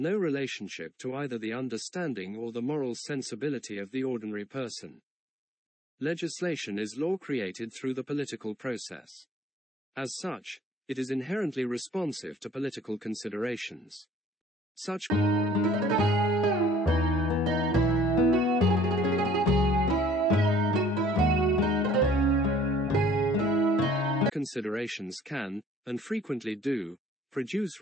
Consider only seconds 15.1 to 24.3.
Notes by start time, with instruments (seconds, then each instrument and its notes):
Already playing: twelve-string acoustic guitar D#4
15.11 double bass G#2, nylon-string guitar G#3
15.55 nylon-string guitar G#3
15.64 twelve-string acoustic guitar E4
15.74 twelve-string acoustic guitar D#4
15.82 twelve-string acoustic guitar C#4
15.89 twelve-string acoustic guitar D#4 A4
15.98 double bass G#2, nylon-string guitar G#3, twelve-string acoustic guitar G#4
16.43 twelve-string acoustic guitar E4, nylon-string guitar D#5
16.86 double bass E2, nylon-string guitar E3, twelve-string acoustic guitar D#4
17.30 nylon-string guitar B3
17.46 twelve-string acoustic guitar D#4
17.74 double bass B1, nylon-string guitar E3, twelve-string acoustic guitar E4
18.17 nylon-string guitar B3
18.33 twelve-string acoustic guitar F#4
18.61 double bass F#2, nylon-string guitar F#3, twelve-string acoustic guitar G#4
18.70 twelve-string acoustic guitar G#4
18.77 twelve-string acoustic guitar G#4
18.84 twelve-string acoustic guitar G#4
18.91 twelve-string acoustic guitar G#4
18.97 twelve-string acoustic guitar G#4
19.04 nylon-string guitar C#4, twelve-string acoustic guitar G#4
19.12 twelve-string acoustic guitar G#4
19.18 twelve-string acoustic guitar G#4
19.25 twelve-string acoustic guitar G#4
19.34 twelve-string acoustic guitar G#4
19.46 double bass C#2, nylon-string guitar F#3, twelve-string acoustic guitar G#4
19.88 nylon-string guitar C#4, twelve-string acoustic guitar E4
20.30 double bass G#2, nylon-string guitar G#3, twelve-string acoustic guitar D#4
20.73 nylon-string guitar G#3, twelve-string acoustic guitar F#4
20.97 twelve-string acoustic guitar E4
21.16 double bass D#2, nylon-string guitar G#3, twelve-string acoustic guitar F#4
21.58 nylon-string guitar G#3
21.62 twelve-string acoustic guitar D#4
21.85 twelve-string acoustic guitar C4
21.89 twelve-string acoustic guitar C#4
21.94 twelve-string acoustic guitar C4
22.01 double bass C#2, nylon-string guitar C#3, twelve-string acoustic guitar C#4
22.44 nylon-string guitar G#3
22.90 double bass G#1, nylon-string guitar C#3
22.94 twelve-string acoustic guitar G#4
23.34 nylon-string guitar G#3
23.39 twelve-string acoustic guitar E4
23.79 nylon-string guitar C#3, twelve-string acoustic guitar D#4
24.21 nylon-string guitar G#3
24.26 twelve-string acoustic guitar C#4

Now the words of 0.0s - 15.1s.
no relationship to either the understanding or the moral sensibility of the ordinary person. Legislation is law created through the political process. As such, it is inherently responsive to political considerations. Such